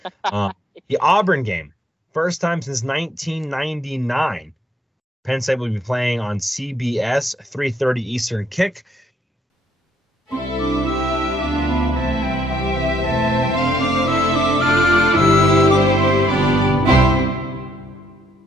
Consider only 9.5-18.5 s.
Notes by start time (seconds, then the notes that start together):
10.31 C2 G3 C4 E4 A4 E5 C6
10.60 D4 D6
10.86 G3 C4 E4 G4 E6
11.14 D4
11.41 D2 F3 B3 D4 F4 D6
11.68 B3 B5
11.94 C2 E3 A3 C4 E4 E5 A5
12.22 G3 G5
12.48 E3 G3 C4 G4 E5 G5
12.76 E3 E5
13.02 E1 A3 C4 C5 A5
13.42 G3 G5
13.54 F1 A3 C4 D4 F5 C6
13.80 D4 D6
14.08 C4 E4 A4 E5 E6
14.34 D4 D6
14.61 F1 A3 D4 F4 A4 D5 F6
14.88 D4
15.15 G1 G2 G3 C4 E4 G4 C5 E6
15.70 D4 E4 C5 D6
15.99 C4 C6
16.28 G1 G2 F3 B3 D4 G4 D5 B5
16.36 G2
16.44 G2
16.53 G2
16.61 G2
16.68 G2
16.77 G2
16.86 C2 C3 G3 C4 E4 G4 C5 C6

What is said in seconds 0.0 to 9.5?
um, the Auburn game, first time since 1999. Penn State will be playing on CBS, 3:30 Eastern kick.